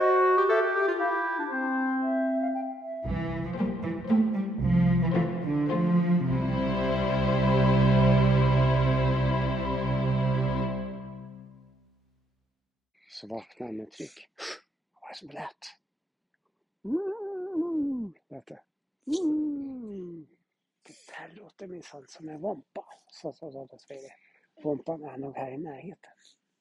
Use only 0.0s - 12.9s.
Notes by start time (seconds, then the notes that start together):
0.00 F#4
0.38 G4
0.49 G4 A4 E5
0.74 G4
0.88 F4
0.99 E4 G4 F5
1.39 D4
1.50 C4 C5
2.02 E5
2.42 F5
2.55 G5
2.81 E5
3.06 C2 E3
3.45 F3
3.57 G3 A#3 G4 C5
3.83 E3
4.07 A3 A#3 G4 C5
4.35 G3
4.61 C2 F3
5.01 E3
5.14 E3 A3 F4 C5
5.42 D3
5.70 F3 A3 F4 C5
6.29 C2 C3 G3 E4 C5